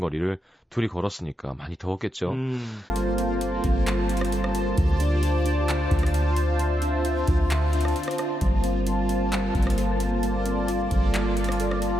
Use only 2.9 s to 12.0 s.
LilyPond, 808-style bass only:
\new Staff \with { instrumentName = "808-style bass" } { \clef bass \time 4/4 \key g \dorian \tempo 4 = 132 g,,4. g,,2~ g,,8 | d,2~ d,8 d,4.~ | d,4. d,4. r4 | g,,2~ g,,8 g,,4.~ |
g,,4. g,,2~ g,,8 | }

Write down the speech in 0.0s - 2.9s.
거리를 둘이 걸었으니까 많이 더웠겠죠. 음.